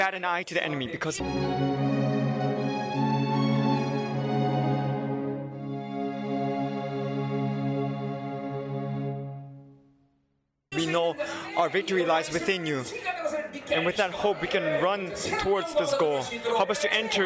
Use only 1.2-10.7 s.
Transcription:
1.20 2.92 C#3 soft
1.20 1.77 F#3 soft
1.20 1.77 C#4 soft
1.20 2.92 F#4 soft
1.20 1.77 A#4 soft
1.20 1.42 G#5 medium
1.43 1.81 F#5 medium
1.81 2.93 G#3 soft
1.81 2.93 C4 soft
1.81 2.38 D#5 medium
1.81 2.93 D#5 soft
2.39 2.46 F#5 medium
2.58 2.96 G#5 medium
2.96 5.28 C#3 soft
2.96 4.12 A3 soft
2.96 4.12 C#4 soft
2.96 4.12 F#4 soft
2.96 4.13 C#5 soft
2.96 3.35 A5 medium
3.36 3.55 C#6 medium
3.55 3.75 A5 medium
3.75 4.16 G#5 medium
4.16 5.28 G#3 soft
4.16 5.28 D#4 soft
4.16 5.27 G#4 soft
4.16 5.27 C5 soft
4.16 4.82 F#5 medium
5.55 8.99 C#3 soft
5.55 8.98 G#3 soft
5.55 8.99 C#4 soft
5.55 8.99 G#4 soft
5.55 8.99 C#5 soft
5.55 8.98 F5 soft

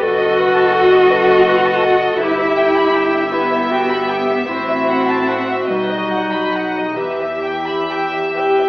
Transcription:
0.01 2.18 F#1 medium
0.01 2.22 F#4 medium
0.01 2.18 A4 soft
0.01 0.41 A4 medium
0.01 0.19 B4 medium
0.01 2.18 D#5 medium
0.20 0.38 D#5 soft
0.38 0.76 B4 medium
0.38 0.57 F#5 soft
0.57 0.75 A5 soft
0.73 1.12 A4 medium
0.73 0.92 F#5 medium
0.93 1.11 D#5 medium
1.12 1.50 A4 medium
1.12 1.30 B4 medium
1.29 1.48 D#5 medium
1.47 1.87 B4 medium
1.47 1.66 F#5 soft
1.66 1.85 A5 soft
1.83 2.25 A4 medium
1.83 2.02 F#5 medium
2.02 2.21 D#5 soft
2.21 4.45 G1 medium
2.21 3.33 E4 medium
2.21 4.49 G4 medium
2.21 3.35 G4 medium
2.21 2.39 B4 medium
2.21 5.66 E5 medium
2.40 2.59 E5 medium
2.58 2.77 G5 medium
2.77 2.96 B5 soft
2.96 3.15 G5 medium
3.15 3.34 E5 soft
3.32 4.47 B3 medium
3.32 3.72 E4 medium
3.32 3.52 B4 medium
3.52 3.71 E5 medium
3.71 4.12 F#4 medium
3.71 3.91 G5 soft
3.90 4.10 B5 soft
4.10 4.48 G4 medium
4.10 4.30 G5 soft
4.30 4.49 E5 medium
4.49 5.70 A1 medium
4.49 5.70 C4 medium
4.49 5.39 E4 medium
4.49 6.97 F#4 medium
4.49 4.68 C5 medium
4.70 4.89 E5 medium
4.91 5.10 F#5 soft
5.11 5.30 A5 soft
5.31 5.50 F#5 soft
5.51 5.71 E5 soft
5.69 6.95 B1 soft
5.69 6.53 G3 medium
5.69 6.99 D#4 medium
5.69 5.90 B4 soft
5.69 6.95 D#5 soft
5.93 6.13 D#5 soft
6.14 6.34 F#5 soft
6.34 6.54 B5 soft
6.52 6.97 F#3 medium
6.52 6.77 F#5 soft
6.78 6.99 D#5 soft
6.97 8.69 E2 medium
6.97 8.35 E3 soft
6.97 8.69 G4 medium
6.97 8.69 G4 soft
6.97 7.20 B4 soft
6.97 8.69 E5 soft
7.22 7.45 E5 soft
7.45 7.68 G5 soft
7.67 7.91 B5 soft
7.92 8.15 G5 soft
8.16 8.38 E5 soft
8.37 8.69 G4 medium
8.37 8.60 B4 soft
8.37 8.69 G5 medium
8.61 8.69 E5 soft

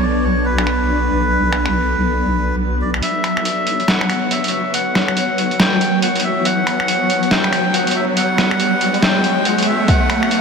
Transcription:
0.00 3.01 B1 medium
0.00 2.99 F#3 medium
0.00 2.99 B3 medium
0.00 3.04 B3 medium
0.00 2.99 D4 medium
0.00 3.05 A4 medium
0.00 0.25 D5 medium
0.24 0.46 C#5 medium
0.45 2.56 B4 medium
0.58 finger snap medium
0.67 finger snap soft
1.52 finger snap medium
1.66 finger snap medium
2.81 2.91 D5 medium
2.94 finger snap medium
3.02 4.30 B1 medium
3.02 10.40 F#3 medium
3.02 10.40 B3 medium
3.02 9.87 C#5 medium
3.02 3.91 E5 loud
3.02 closed hi-hat medium
3.02 riser medium
3.24 finger snap medium
3.24 closed hi-hat medium
3.37 finger snap medium
3.45 closed hi-hat medium
3.67 closed hi-hat medium
3.80 closed hi-hat soft
3.88 4.32 F#5 loud
3.88 snare loud
3.88 closed hi-hat medium
4.01 finger snap medium
4.10 finger snap soft
4.10 closed hi-hat soft
4.31 4.54 B1 medium
4.31 4.51 E5 medium
4.31 closed hi-hat medium
4.44 closed hi-hat soft
4.48 closed hi-hat medium
4.53 4.73 D2 medium
4.53 4.73 E5 medium
4.74 5.61 B1 medium
4.74 5.62 F#5 loud
4.74 closed hi-hat medium
4.95 finger snap medium
4.95 snare medium
4.95 closed hi-hat medium
5.08 finger snap medium
5.17 closed hi-hat medium
5.38 closed hi-hat medium
5.51 closed hi-hat soft
5.60 6.39 D2 medium
5.60 6.00 G5 loud
5.60 snare loud
5.60 closed hi-hat medium
5.81 closed hi-hat soft
6.02 6.25 F#5 loud
6.02 closed hi-hat medium
6.16 closed hi-hat soft
6.20 closed hi-hat medium
6.24 6.46 E5 medium
6.37 6.45 B1 loud
6.45 7.73 B1 loud
6.45 7.34 F#5 loud
6.45 closed hi-hat medium
6.67 finger snap medium
6.67 closed hi-hat soft
6.80 finger snap medium
6.88 closed hi-hat medium
7.10 closed hi-hat soft
7.23 closed hi-hat soft
7.31 7.75 G5 loud
7.31 snare loud
7.31 closed hi-hat medium
7.44 finger snap medium
7.53 finger snap soft
7.53 closed hi-hat soft
7.74 7.97 B1 medium
7.74 7.94 F#5 loud
7.74 closed hi-hat medium
7.87 closed hi-hat soft
7.91 closed hi-hat medium
7.95 8.16 D2 medium
7.95 8.05 E5 medium
8.17 9.04 B1 medium
8.17 9.05 F#5 loud
8.17 closed hi-hat medium
8.38 finger snap medium
8.38 snare medium
8.38 closed hi-hat soft
8.51 finger snap medium
8.60 closed hi-hat medium
8.81 closed hi-hat soft
8.94 closed hi-hat soft
9.02 9.78 D2 medium
9.02 9.47 G5 loud
9.02 snare loud
9.02 closed hi-hat medium
9.24 closed hi-hat soft
9.45 9.68 F#5 loud
9.45 closed hi-hat medium
9.58 closed hi-hat soft
9.63 closed hi-hat medium
9.67 9.89 E5 medium
9.80 9.88 F#1 medium
9.88 10.40 B1 loud
9.88 10.40 E5 medium
9.88 10.40 F#5 loud
9.88 kick loud
9.88 closed hi-hat medium
10.10 finger snap medium
10.10 closed hi-hat soft
10.23 finger snap medium
10.31 closed hi-hat medium

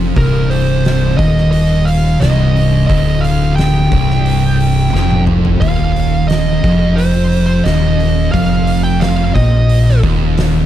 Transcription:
0.00 0.13 F1 medium
0.00 0.15 F2 loud
0.16 1.15 C1 medium
0.16 1.18 C2 loud
0.16 0.52 A#4 medium
0.16 kick loud
0.16 open hi-hat medium
0.50 1.17 C5 medium
0.50 open hi-hat medium
0.85 snare loud
0.85 open hi-hat medium
1.17 2.17 D#1 medium
1.17 2.20 D#2 loud
1.17 1.50 D#5 medium
1.17 kick loud
1.17 open hi-hat medium
1.37 snare soft
1.51 1.87 D#5 loud
1.51 open hi-hat medium
1.85 2.21 F5 medium
1.85 open hi-hat medium
2.20 2.85 C1 medium
2.20 2.88 C2 loud
2.20 2.86 D#5 medium
2.20 snare loud
2.20 open hi-hat medium
2.56 open hi-hat medium
2.87 3.88 D1 medium
2.87 3.90 D2 loud
2.87 3.23 D#5 loud
2.87 kick loud
2.87 open hi-hat medium
3.21 3.56 F5 loud
3.21 open hi-hat medium
3.56 5.23 G5 medium
3.56 snare loud
3.56 open hi-hat medium
3.91 4.90 C1 medium
3.91 4.93 C2 loud
3.91 kick loud
3.91 open hi-hat medium
4.10 snare soft
4.26 open hi-hat medium
4.60 open hi-hat medium
4.93 5.58 F1 medium
4.93 5.60 F2 loud
4.93 snare medium
5.11 high tom medium
5.27 mid tom medium
5.45 floor tom medium
5.61 6.60 D#1 medium
5.61 6.63 D#2 loud
5.61 6.28 F5 medium
5.61 kick loud
5.61 open hi-hat medium
5.96 open hi-hat medium
6.28 6.99 D#5 medium
6.28 snare loud
6.28 open hi-hat medium
6.63 7.62 F1 medium
6.63 7.65 F2 loud
6.63 kick loud
6.63 open hi-hat medium
6.96 7.45 C5 medium
6.96 open hi-hat medium
7.32 open hi-hat medium
7.47 7.65 C5 medium
7.64 8.29 D#1 medium
7.64 8.33 D#2 loud
7.64 8.31 D#5 medium
7.64 snare loud
7.64 open hi-hat medium
8.00 open hi-hat soft
8.32 9.31 F1 medium
8.32 9.35 F2 loud
8.32 8.80 F5 medium
8.32 kick loud
8.32 open hi-hat medium
8.67 open hi-hat medium
8.84 9.02 G5 loud
9.00 9.34 F5 loud
9.00 snare loud
9.00 open hi-hat medium
9.35 9.99 A#1 medium
9.35 10.03 A#2 loud
9.35 9.99 D#5 medium
9.35 kick loud
9.35 open hi-hat medium
9.69 open hi-hat medium
9.88 snare soft
10.03 10.66 D#1 medium
10.03 10.66 D#2 loud
10.03 kick loud
10.03 open hi-hat medium
10.38 snare loud
10.38 open hi-hat medium

